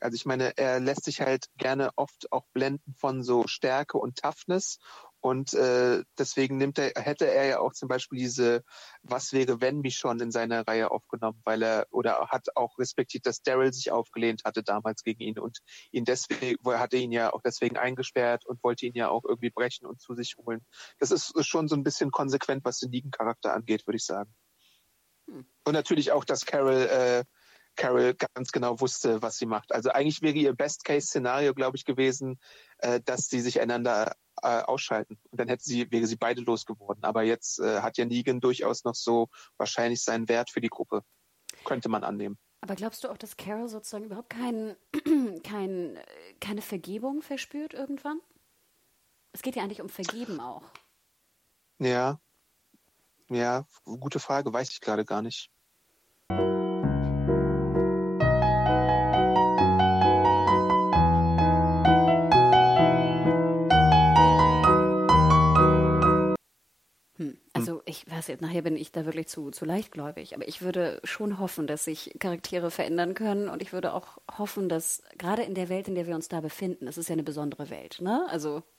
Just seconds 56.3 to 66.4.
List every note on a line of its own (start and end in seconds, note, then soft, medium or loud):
56.30 57.73 F#5 medium
56.37 56.78 F#3 soft
56.37 56.79 E4 soft
56.37 56.79 A#4 soft
56.83 57.26 C#2 medium
57.27 57.71 F#3 soft
57.27 57.71 E4 soft
57.27 57.71 A#4 soft
57.75 58.18 F#3 soft
57.75 58.18 E4 soft
57.75 58.18 A#4 soft
58.20 58.67 B1 medium
58.20 58.44 D#5 medium
58.42 58.67 G#5 medium
58.66 59.11 D#4 soft
58.66 59.12 B4 soft
58.66 58.90 F#5 medium
58.89 59.14 G#5 medium
59.13 59.57 F#3 soft
59.13 59.57 D#4 soft
59.13 59.58 B4 soft
59.13 59.38 F#5 medium
59.36 59.59 A#5 medium
59.58 60.03 F#2 medium
59.58 59.81 G#5 medium
59.79 60.03 F#5 medium
60.01 60.46 F#3 soft
60.01 60.46 D#4 soft
60.01 60.47 B4 soft
60.01 60.26 G#5 medium
60.25 60.49 A#5 medium
60.47 60.91 F#3 soft
60.47 60.92 D#4 soft
60.47 60.92 B4 soft
60.47 60.68 B5 medium
60.70 60.94 B5 medium
60.93 61.39 E2 medium
60.93 61.37 G#5 medium
61.38 61.83 D#4 soft
61.38 61.83 B4 soft
61.38 61.86 G#5 medium
61.85 62.30 E3 soft
61.85 62.30 D#4 soft
61.85 62.30 B4 soft
61.85 62.10 F#5 medium
62.08 62.32 E5 medium
62.32 62.77 B2 medium
62.32 62.55 G#5 loud
62.52 62.77 F#5 medium
62.76 63.22 E3 soft
62.76 63.22 D#4 soft
62.76 63.22 B4 soft
62.76 63.48 E5 medium
63.25 63.68 E3 soft
63.25 63.68 D#4 soft
63.25 63.68 B4 medium
63.70 64.17 D#2 medium
63.70 63.94 F#5 medium
63.92 64.17 G#5 medium
64.16 64.61 D#4 soft
64.16 64.62 B4 medium
64.16 64.41 A#5 medium
64.39 64.64 B5 medium
64.64 65.08 F#3 soft
64.64 65.08 D#4 soft
64.64 65.08 B4 medium
64.64 65.10 D#6 medium
65.09 65.56 D#2 medium
65.09 65.33 B5 loud
65.30 65.56 C#6 loud
65.55 66.02 F#3 soft
65.55 66.02 D#4 soft
65.55 66.02 B4 medium
65.55 66.01 D#6 medium
66.02 66.36 F#3 soft
66.02 66.36 D#4 soft
66.02 66.36 B4 soft
66.02 66.36 D#6 medium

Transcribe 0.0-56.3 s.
Also ich meine, er lässt sich halt gerne oft auch blenden von so Stärke und Toughness und äh, deswegen nimmt er, hätte er ja auch zum Beispiel diese Was wäre wenn mich schon in seiner Reihe aufgenommen, weil er oder hat auch respektiert, dass Daryl sich aufgelehnt hatte damals gegen ihn und ihn deswegen, er hatte ihn ja auch deswegen eingesperrt und wollte ihn ja auch irgendwie brechen und zu sich holen. Das ist schon so ein bisschen konsequent, was den Negan-Charakter angeht, würde ich sagen. Und natürlich auch, dass Carol, äh, Carol ganz genau wusste, was sie macht. Also eigentlich wäre ihr Best-Case-Szenario, glaube ich, gewesen, äh, dass sie sich einander äh, ausschalten. Und dann hätte sie, wäre sie beide losgeworden. Aber jetzt äh, hat ja Negan durchaus noch so wahrscheinlich seinen Wert für die Gruppe. Könnte man annehmen. Aber glaubst du auch, dass Carol sozusagen überhaupt kein, kein, keine Vergebung verspürt irgendwann? Es geht ja eigentlich um Vergeben auch. Ja, ja, gute Frage, weiß ich gerade gar nicht.